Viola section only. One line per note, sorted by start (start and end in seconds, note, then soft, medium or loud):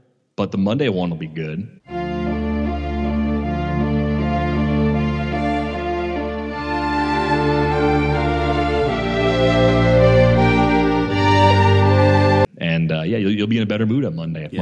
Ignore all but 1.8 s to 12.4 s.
1.89 2.26 F3 soft
2.29 2.68 A3 soft
2.68 3.07 F3 soft
3.06 3.44 A3 soft
3.43 3.78 F3 soft
3.81 4.19 A3 soft
4.19 4.57 F3 soft
4.57 4.95 A3 soft
4.95 5.31 F3 soft
5.33 5.73 A3 soft
5.74 6.15 F3 soft
6.16 6.57 A3 soft
6.56 8.09 D4 soft
6.56 8.09 F4 soft
8.13 8.87 D4 soft
8.13 8.87 F4 soft
8.88 10.34 D4 soft
8.88 10.36 G4 soft
10.37 11.10 D4 medium
10.37 11.10 G4 soft
11.11 12.45 D4 soft
11.11 12.45 G4 medium